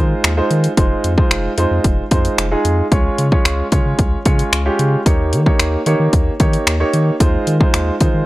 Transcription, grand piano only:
0.00 0.30 G#3 medium
0.00 0.30 D#4 medium
0.00 0.30 F4 medium
0.00 0.30 C5 medium
0.37 0.70 G#3 medium
0.37 0.70 D#4 medium
0.37 0.71 F4 medium
0.37 0.71 C5 medium
0.77 1.11 G#3 medium
0.77 1.11 D#4 medium
0.77 1.11 F4 medium
0.77 1.11 C5 medium
1.17 1.51 G#3 medium
1.17 1.51 D#4 medium
1.17 1.51 F4 medium
1.17 1.51 C5 medium
1.57 2.02 G#3 medium
1.57 2.02 D#4 medium
1.57 2.02 F4 medium
1.57 2.02 C5 medium
2.11 2.44 G#3 medium
2.11 2.45 D#4 medium
2.11 2.45 F4 medium
2.11 2.45 C5 medium
2.51 2.85 G#3 medium
2.51 2.85 D#4 medium
2.51 2.85 F4 medium
2.51 2.85 G#4 medium
2.91 3.25 G#3 medium
2.91 3.25 C#4 medium
2.91 3.25 F4 medium
2.91 3.25 C#5 medium
3.32 3.65 G#3 medium
3.32 3.65 C#4 medium
3.32 3.65 F4 medium
3.32 3.65 C#5 medium
3.72 4.16 G#3 medium
3.72 4.16 C#4 medium
3.72 4.16 F4 medium
3.72 4.17 C#5 medium
4.25 4.59 G#3 medium
4.25 4.59 C#4 medium
4.25 4.59 F4 medium
4.25 4.59 C#5 medium
4.66 4.99 G#3 medium
4.66 4.99 C#4 medium
4.66 4.99 F4 medium
4.66 4.99 G4 medium
5.06 5.39 A#3 medium
5.06 5.39 D#4 medium
5.06 5.39 G4 medium
5.06 5.39 C#5 medium
5.46 5.79 A#3 medium
5.46 5.79 D#4 medium
5.46 5.79 G4 medium
5.46 5.80 C#5 medium
5.86 6.31 A#3 medium
5.86 6.31 D#4 medium
5.86 6.31 G4 medium
5.86 6.31 C#5 medium
6.40 6.73 A#3 medium
6.40 6.73 D#4 medium
6.40 6.73 G4 medium
6.40 6.73 C#5 loud
6.80 7.13 A#3 medium
6.80 7.13 D#4 medium
6.80 7.13 G4 medium
6.80 7.13 C#5 medium
7.20 7.53 G#3 medium
7.20 7.54 D#4 medium
7.20 7.54 F4 medium
7.20 7.54 C5 medium
7.60 7.94 G#3 medium
7.60 7.94 D#4 medium
7.60 7.94 F4 medium
7.60 7.94 C5 medium
8.00 8.25 G#3 medium
8.00 8.25 D#4 medium
8.00 8.25 F4 medium
8.00 8.25 C5 medium

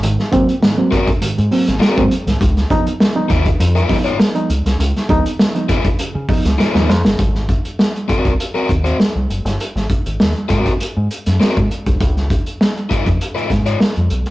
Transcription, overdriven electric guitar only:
0.91 1.08 C4 medium
0.91 1.08 F#4 medium
0.91 1.08 A#4 medium
1.79 2.01 C4 medium
1.79 2.01 F#4 medium
1.79 2.02 A#4 medium
3.29 3.46 D#4 medium
3.29 3.46 F4 medium
3.29 3.46 B4 medium
3.75 3.96 D#4 medium
3.75 3.95 F4 medium
3.75 3.95 B4 medium
4.04 4.17 D#4 soft
4.04 4.17 F4 medium
4.04 4.16 C#5 medium
5.69 5.85 D#4 medium
5.69 5.85 F4 medium
5.69 5.85 B4 medium
6.58 6.72 D#4 medium
6.58 6.72 F4 medium
6.58 6.72 B4 medium
6.73 6.89 D#4 medium
6.73 6.89 F4 medium
6.73 6.89 B4 medium
8.08 8.30 C4 medium
8.08 8.30 F#4 medium
8.08 8.30 A#4 medium
8.54 8.70 C4 medium
8.54 8.70 F#4 medium
8.54 8.69 A#4 medium
8.84 8.97 C4 soft
8.84 8.96 F#4 medium
8.84 8.96 C5 medium
10.49 10.70 C4 medium
10.49 10.70 F#4 medium
10.49 10.70 A#4 medium
11.40 11.56 C4 medium
11.40 11.57 F#4 medium
11.40 11.57 A#4 medium
12.90 13.06 D#4 medium
12.90 13.06 F4 medium
12.90 13.07 B4 medium
13.35 13.51 D#4 medium
13.35 13.50 F4 medium
13.35 13.50 B4 medium
13.66 13.78 D#4 soft
13.66 13.78 F4 medium
13.66 13.78 C#5 medium

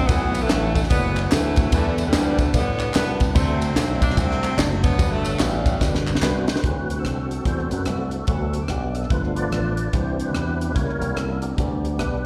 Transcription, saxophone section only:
0.07 0.43 E3 medium
0.07 0.43 F#3 medium
0.07 0.41 B3 loud
0.41 0.90 E3 medium
0.41 0.91 F#3 medium
0.41 0.73 A3 loud
0.74 0.81 A3 medium
0.89 1.32 E3 medium
0.89 1.32 F#3 medium
0.89 1.28 B3 loud
1.31 1.71 E3 medium
1.31 1.71 F#3 medium
1.31 1.71 A3 medium
1.72 2.08 D3 medium
1.72 2.03 A3 medium
2.06 2.85 B2 medium
2.06 2.55 D3 medium
2.06 2.39 G3 medium
2.38 2.54 A3 medium
2.53 2.95 D3 medium
2.53 2.95 G3 medium
2.53 2.93 B3 medium
2.94 3.34 D3 medium
2.94 3.34 G3 medium
2.94 3.26 B3 medium
3.35 4.14 F#3 medium
3.35 3.69 A3 medium
3.35 4.14 C4 medium
4.01 4.16 D4 medium
4.17 4.83 F#3 medium
4.17 4.96 A3 medium
4.17 4.58 C4 medium
4.83 5.11 D3 medium
4.83 5.12 F#3 medium
4.83 5.10 B3 loud
5.11 5.40 D3 medium
5.11 5.91 F#3 medium
5.11 5.40 A3 medium
5.40 6.19 B2 medium
5.40 6.19 D3 medium
5.40 6.07 G3 medium

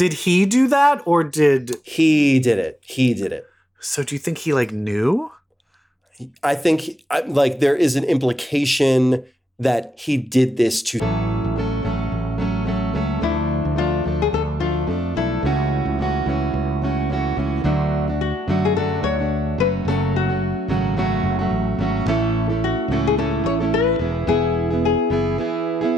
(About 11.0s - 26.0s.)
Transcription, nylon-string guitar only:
11.00 12.92 A4 medium
13.23 13.78 E4 medium
13.78 14.22 F4 medium
14.22 14.27 G#4 medium
14.34 14.41 A4 loud
14.60 15.16 F4 medium
15.17 17.06 E4 medium
18.21 18.65 F#4 medium
18.65 18.76 G#4 medium
18.76 19.03 A4 medium
19.04 19.60 C#5 medium
19.60 19.67 B4 medium
19.88 20.15 A4 medium
20.16 20.66 F#4 medium
22.64 23.07 F#4 medium
23.07 23.18 G#4 medium
23.18 23.45 A4 medium
23.46 23.53 C#5 medium
23.74 24.28 B4 medium
24.28 24.84 G#4 medium
24.85 25.36 G#4 medium

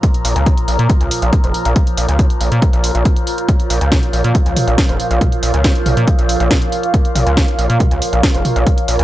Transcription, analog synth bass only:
0.25 0.34 A#1 loud
0.36 0.53 C#2 medium
0.68 0.77 A#1 medium
0.79 0.88 A#2 loud
1.01 1.09 C#2 medium
1.22 1.31 A#1 medium
1.44 1.52 F1 medium
1.65 1.74 A#1 loud
1.98 2.07 A#1 medium
2.09 2.26 C#2 medium
2.41 2.50 A#1 medium
2.52 2.60 A#2 loud
2.73 2.91 A#1 medium
2.95 3.03 A#1 medium
3.70 3.79 A#1 loud
3.81 3.99 C#2 medium
4.13 4.22 A#1 medium
4.24 4.33 A#2 loud
4.46 4.55 C#2 medium
4.68 4.76 A#1 medium
4.89 4.98 F1 medium
5.11 5.19 A#1 medium
5.43 5.52 A#1 loud
5.54 5.71 C#2 medium
5.86 5.95 A#1 medium
5.97 6.06 A#2 loud
6.19 6.36 A#1 medium
6.40 6.49 A#1 medium
7.15 7.24 A#1 loud
7.27 7.44 C#2 medium
7.59 7.68 A#1 medium
7.70 7.78 A#2 loud
7.91 8.00 C#2 medium
8.13 8.21 A#1 medium
8.35 8.43 F1 medium
8.56 8.65 A#1 medium
8.88 8.97 A#1 loud
8.99 9.03 C#2 medium

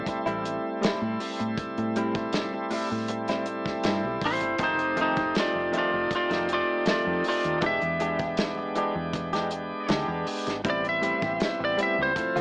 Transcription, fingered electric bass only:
0.26 0.57 A1 medium
1.02 1.16 A2 medium
1.40 1.55 A2 medium
1.78 2.70 A2 medium
2.92 3.67 A2 medium
3.85 4.01 G2 medium
4.04 4.21 B1 medium
4.22 4.40 A1 medium
4.42 4.58 G1 medium
4.59 5.06 F1 medium
5.17 5.32 F1 medium
5.55 5.70 F1 medium
5.93 6.08 F1 medium
6.30 6.61 F1 medium
7.07 7.21 F2 medium
7.45 7.59 D#2 medium
7.62 7.78 E1 loud
7.82 8.74 E2 medium
8.95 9.72 E2 medium
9.90 10.06 D2 medium
10.08 10.23 E2 medium
10.47 10.62 G#1 medium
10.65 11.12 A1 medium
11.22 11.37 A1 loud
11.60 11.75 A1 medium
11.98 12.13 C#2 medium
12.36 12.40 D2 medium

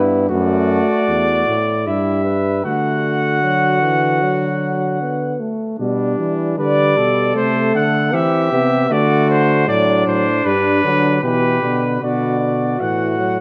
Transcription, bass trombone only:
0.00 0.29 G2 medium
0.31 0.80 F#2 medium
1.08 1.44 E2 medium
1.47 1.88 A2 medium
1.86 2.64 G2 medium
2.65 5.36 D3 medium
5.80 6.16 B2 medium
6.18 6.60 E3 medium
6.58 6.96 D3 medium
6.97 7.37 B2 medium
7.36 7.74 C3 medium
7.74 8.13 D3 medium
8.13 8.51 E3 medium
8.52 8.90 C3 medium
8.90 9.66 D3 medium
9.67 10.06 A2 medium
10.07 10.44 A2 medium
10.45 10.83 G2 medium
10.84 11.22 D3 medium
11.23 11.61 B2 medium
11.62 12.01 B2 medium
12.01 12.76 B2 medium
12.80 13.41 A2 medium

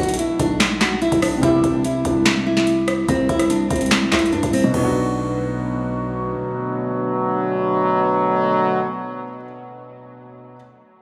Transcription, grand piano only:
0.00 1.36 B2 medium
0.00 1.38 B3 medium
0.00 1.40 D4 medium
0.00 1.41 F#4 medium
1.38 4.68 C3 medium
1.38 4.69 C4 medium
1.45 4.71 E4 medium
1.45 4.73 G4 medium
4.64 9.23 B2 medium
4.71 9.29 B3 medium
4.77 9.36 D4 medium
4.84 9.43 F#4 medium

